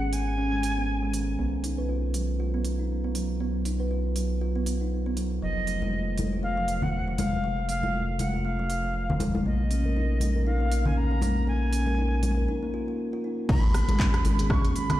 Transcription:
Already playing: analog synth bass G#1, flute F#5
0.12 kalimba D#3, flute G#5, open hi-hat
0.38 kalimba C#4
0.52 kalimba G#3
0.63 kalimba G#3, open hi-hat
0.77 kalimba B3
1.03 kalimba G#3
1.14 kalimba D#3, open hi-hat
1.39 analog synth bass B1, kalimba B3
1.64 kalimba D#4, open hi-hat
1.78 kalimba B4
1.89 kalimba F4
2.14 kalimba F#3, open hi-hat
2.40 kalimba F4
2.54 kalimba B3
2.65 kalimba B3, open hi-hat
2.79 kalimba D#4
3.04 kalimba B3
3.15 kalimba F#3, open hi-hat
3.40 kalimba B3
3.65 kalimba D#4, open hi-hat
3.80 kalimba B4
3.91 kalimba F4
4.16 kalimba F#3, open hi-hat
4.41 kalimba F4
4.56 kalimba B3
4.66 kalimba B3, open hi-hat
4.81 kalimba D#4
5.06 kalimba B3
5.17 kalimba F#3, open hi-hat
5.42 analog synth bass F1, kalimba F3, flute D#5
5.67 kalimba A3, open hi-hat
5.82 kalimba F4, high conga
5.93 kalimba A3
6.18 kalimba C3, open hi-hat, high conga
6.33 kalimba F4
6.43 kalimba A3, flute F5
6.57 kalimba F3
6.68 kalimba F3, open hi-hat
6.82 kalimba A3, flute F#5, low conga
7.08 kalimba F3
7.18 kalimba C3, flute F5, open hi-hat, high conga
7.44 kalimba F3
7.69 kalimba A3, flute F5, open hi-hat
7.83 kalimba F4, high conga
7.94 kalimba A3
8.19 kalimba C3, flute F#5, open hi-hat, high conga
8.34 kalimba F4
8.45 kalimba A3, flute F5
8.59 kalimba F3
8.70 kalimba F3, open hi-hat
8.85 kalimba A3
9.10 kalimba F3, low conga
9.20 kalimba C3, open hi-hat, high conga
9.35 high conga
9.45 analog synth bass A#1, kalimba A#3, flute D#5
9.71 kalimba C#4, open hi-hat
9.84 kalimba A#4, high conga
9.97 kalimba D#4
10.20 kalimba F3, open hi-hat, high conga
10.36 kalimba A#4
10.47 kalimba D#4, flute F5
10.60 kalimba A#3
10.72 kalimba A#3, open hi-hat
10.85 kalimba C#4, flute G#5, low conga
10.97 flute A#5
11.11 kalimba A#3
11.22 kalimba F3, open hi-hat, high conga
11.47 kalimba A#3, flute G#5
11.73 kalimba C#4, open hi-hat
11.86 kalimba A#4, high conga
11.98 kalimba D#4
12.23 kalimba F3, open hi-hat, high conga
12.37 kalimba A#4
12.48 kalimba D#4
12.63 kalimba A#3
12.74 kalimba F4
12.88 kalimba F4
13.13 kalimba F4
13.24 kalimba D#4
13.49 analog synth bass G#1, kalimba G#3, flute B5, kick, mid tom, crash
13.74 kalimba B3, cross-stick, open hi-hat
13.88 analog synth bass G#1, kalimba G#4, closed hi-hat, high conga
13.99 kalimba C#4, kick, clap
14.14 cross-stick, closed hi-hat
14.25 analog synth bass G#1, kalimba D#3, open hi-hat, high conga
14.39 kalimba G#4, closed hi-hat
14.50 kalimba C#4, flute C#6, kick, cross-stick
14.64 analog synth bass G#1, kalimba G#3, closed hi-hat
14.75 kalimba G#3, flute B5, open hi-hat
14.89 kalimba B3, cross-stick, closed hi-hat, low conga

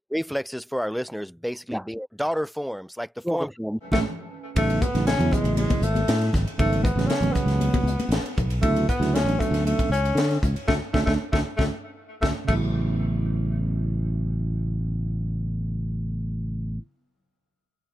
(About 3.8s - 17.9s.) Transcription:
Already playing: analog synth pad C#4 B4 G#5 A5
3.92 fingered electric bass A1, tine electric piano G#3 A3 C#4, tenor saxophone A3, kick, snare, low conga
4.55 fingered electric bass A1, tine electric piano C#3 F#3 B3 D#4, tenor saxophone A3, kick, ride
4.70 ride
4.81 tenor saxophone B3, kick, hi-hat pedal, high conga
4.94 fingered electric bass A1, tine electric piano C#3 F#3 B3 D#4, snare, ride
5.07 tenor saxophone C#4, snare, ride
5.17 fingered electric bass E2, tine electric piano C#3 F#3 B3 E4, ride, low conga
5.32 tenor saxophone G#3, kick, hi-hat pedal, low conga
5.44 fingered electric bass A1, ride
5.57 tenor saxophone G#3, ride, high conga
5.70 kick, ride, high conga
5.82 fingered electric bass G#1, tenor saxophone A3, hi-hat pedal
5.95 ride, high conga
6.08 fingered electric bass A2, snare, ride
6.21 snare, ride
6.33 fingered electric bass G#1, kick, snare, hi-hat pedal, low conga
6.46 muted fingered electric bass stroke, ride
6.58 fingered electric bass G#1, tine electric piano C#3 F#3 B3 D#4, tenor saxophone A3, kick, ride
6.73 ride
6.83 tenor saxophone B3, kick, hi-hat pedal, high conga
6.96 fingered electric bass A1, tine electric piano C#3 F#3 B3 C#4, ride
7.00 snare
7.07 tenor saxophone C#4, snare, ride
7.21 fingered electric bass A1, tine electric piano C#3 F#3 B3 C#4, ride, low conga
7.32 tenor saxophone B3, muted fingered electric bass stroke, kick, hi-hat pedal, low conga
7.46 fingered electric bass C#2, snare, ride
7.60 ride, high conga
7.74 kick, ride, high conga
7.83 fingered electric bass C#2, hi-hat pedal
7.99 ride, high conga
8.09 fingered electric bass A1, snare, ride
8.26 ride
8.37 fingered electric bass B1, kick, hi-hat pedal, low conga
8.50 ride
8.61 fingered electric bass D2, tine electric piano C#3 F#3 B3 E4, tenor saxophone A3, kick, ride
8.76 ride
8.88 tenor saxophone B3, kick, hi-hat pedal
9.00 fingered electric bass D2, tine electric piano C#3 F#3 B3 E4, snare, ride
9.15 tenor saxophone C#4, snare, ride
9.24 fingered electric bass A1, tine electric piano F#3 B3 C#4 D4
9.28 ride
9.39 tenor saxophone A3, kick, hi-hat pedal
9.51 fingered electric bass D2, snare, ride
9.66 tenor saxophone A3, ride
9.79 kick, ride
9.89 fingered electric bass C#2, tenor saxophone C#4, hi-hat pedal
10.05 ride
10.15 fingered electric bass D3, snare, ride
10.31 snare, ride
10.43 fingered electric bass C#2, kick, hi-hat pedal
10.55 muted fingered electric bass stroke, ride
10.67 fingered electric bass D2, tenor saxophone A3, tine electric piano A3 C#4 D4, kick, snare
10.93 fingered electric bass D2, tenor saxophone A3, tine electric piano A3 C#4 D4, kick, snare
11.05 fingered electric bass D2, tenor saxophone A3, tine electric piano A3 C#4 D4, kick, snare
11.32 fingered electric bass D2, tenor saxophone A3, tine electric piano A3 C#4 D4, kick, snare
11.57 fingered electric bass D2, tenor saxophone A3, tine electric piano A3 C#4 D4, kick, snare
12.21 fingered electric bass D2, tenor saxophone A3, tine electric piano A3 C#4 D4, kick, snare
12.44 tine electric piano C#3 F#3, tenor saxophone A3
12.48 fingered electric bass A1, tine electric piano B3, kick, crash
12.53 tine electric piano E4

